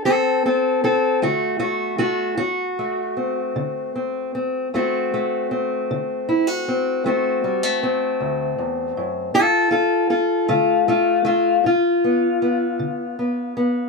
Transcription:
steel-string acoustic guitar
0.05 D2 C4 A4
0.46 C4 A4
0.84 C4 A4
1.22 D3 A3 F#4
1.59 A3 F#4
1.98 A3 F#4
2.37 D2 F#4
2.79 A3
3.17 C4
3.56 D3
3.96 C4
4.35 C4
4.74 D2 A3 C4 F#4
5.14 A3
5.51 C4
5.91 D3
6.29 E4
6.47 F#4
6.68 C4
7.04 D2 A3 C4 F#4
7.44 G3
7.63 A3
7.83 C4
8.20 D2
8.58 E2
8.97 F#2
9.34 G2 F4 A4
9.71 F4 A4
10.10 F4 A4
10.49 D3 A3 F4
10.88 A3 F4
11.25 A3 F4
11.64 G2 F4
12.04 B3
12.42 B3
12.79 D3
13.19 B3
13.57 B3

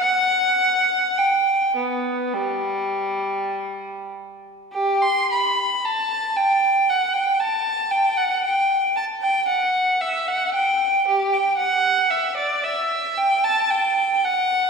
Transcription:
violin
0.00 F#5
1.18 G5
1.76 B3
2.34 G3
4.73 G4
5.03 C6
5.32 B5
5.85 A5
6.37 G5
6.90 F#5
7.14 G5
7.40 A5
7.91 G5
8.17 F#5
8.44 G5
8.97 A5
9.22 G5
9.48 F#5
10.01 E5
10.28 F#5
10.54 G5
11.08 G4
11.33 G5
11.57 F#5
12.11 E5
12.37 D5
12.64 E5
13.18 G5
13.44 A5
13.70 G5
14.25 F#5

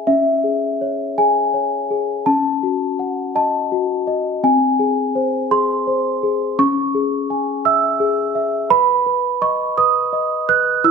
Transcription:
celesta
Already playing: G#4
0.07 C#4 E5
0.44 G#4
0.81 C#5
1.18 G#4 G#5
1.54 C#5
1.91 G#4
2.26 C#4 A5
2.63 F#4
2.99 F#5
3.35 D#5 A5
3.72 F#4
4.07 D#5
4.44 C4 G#5
4.79 G#4
5.15 C5
5.51 G#4 C6
5.87 C5
6.23 G#4
6.59 C#4 C#6
6.95 G#4
7.30 G#5
7.65 E5 E6
8.00 G#4
8.35 E5
8.70 B4 B5
9.06 B4
9.42 D#5 C#6
9.78 B4 D#6
10.13 D#5
10.49 B4 F#6
10.84 E4 E6

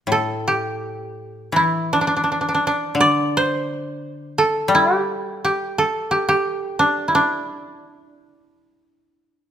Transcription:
koto
0.07 A2
0.12 A4
0.48 G4
1.52 E3 E4
1.93 D4
2.01 D4
2.07 D4
2.17 D4
2.24 D4
2.32 D4
2.41 D4
2.49 D4
2.54 D4
2.67 D4
2.95 D3
3.00 D5
3.37 C5
4.38 A4
4.68 G3
4.75 E4
4.95 G4
5.45 G4
5.78 A4
6.11 G4
6.29 G4
6.79 D4
7.08 E4
7.15 D4

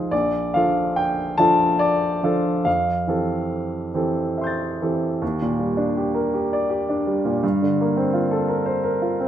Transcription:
grand piano
Already playing: F3 D#4 F4 G#4
0.11 A#1 D5
0.54 F3 D4 F4 A4 F5
0.96 G5
1.38 F3 D4 F4 A4 A5
1.79 D5
2.23 F3 D4 F4 A4
2.65 F2 F5
3.07 E3 C4 G4 A4
3.94 E3 C4 G4 A4
4.38 E5 C6
4.44 G6 A6
4.82 E3 C4 G4 A4
5.22 D#2
5.42 A#2
5.59 G3
5.77 D4
5.97 G4
6.14 A#4
6.34 G4
6.53 D5
6.70 G4
6.89 D4
7.07 G3
7.25 A#2
7.43 G2
7.62 D3
7.81 A#3
7.97 C4
8.14 F4
8.31 A4
8.48 A#4
8.66 C5
8.84 A#4
9.02 F4
9.20 C4

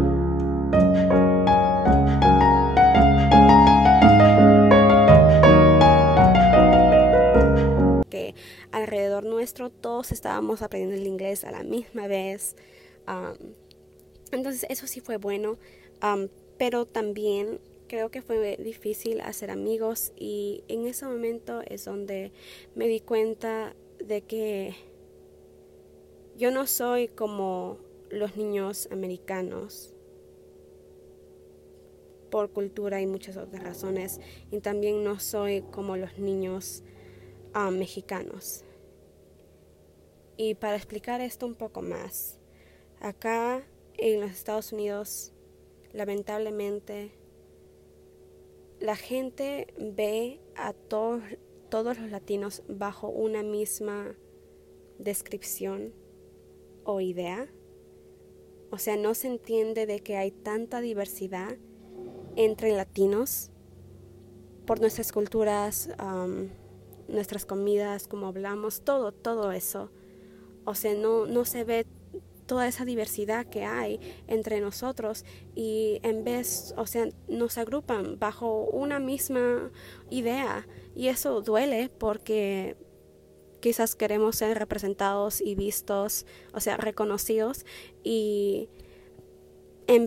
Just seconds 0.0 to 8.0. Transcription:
grand piano
Already playing: C#2 F3 C#4 G#4 G#5
0.73 F#2 D#5
1.10 F#3 C#4 A#4 C#5
1.47 G#5
1.85 C#2 F#5
2.22 F#3 C#4 A#4 G#5
2.41 A#5
2.77 F#5
2.95 C#2 F5
3.31 G#3 C#4 G#4 G#5
3.49 A#5
3.67 G#5
3.85 F#5
4.02 G#2 F5
4.20 D#5
4.37 G#3 C#4 G#4
4.71 C#5
4.90 F5
5.08 D#2 D#5
5.43 F#3 A#3 D#4 C#5
5.81 G#5
6.17 B1 F#5
6.35 F5
6.53 F#3 B3 D#4 D#5
6.73 F5
6.92 D#5
7.13 B4
7.34 C#2 A#4
7.77 F#3 A#3 C#4

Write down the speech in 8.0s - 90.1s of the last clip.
que alrededor nuestro todos estábamos aprendiendo el inglés a la misma vez. entonces eso sí fue bueno, pero también creo que fue difícil hacer amigos y en ese momento es donde me di cuenta de que yo no soy como los niños americanos por cultura y muchas otras razones. Y también no soy como los niños ah, mexicanos. Y para explicar esto un poco más, acá en los Estados Unidos, lamentablemente, la gente ve a todos, todos los latinos bajo una misma descripción o idea. O sea, no se entiende de que hay tanta diversidad entre latinos por nuestras culturas, nuestras comidas, como hablamos, todo, todo eso. O sea, no, no se ve toda esa diversidad que hay entre nosotros y en vez, o sea, nos agrupan bajo una misma idea y eso duele porque quizás queremos ser representados y vistos, o sea, reconocidos y en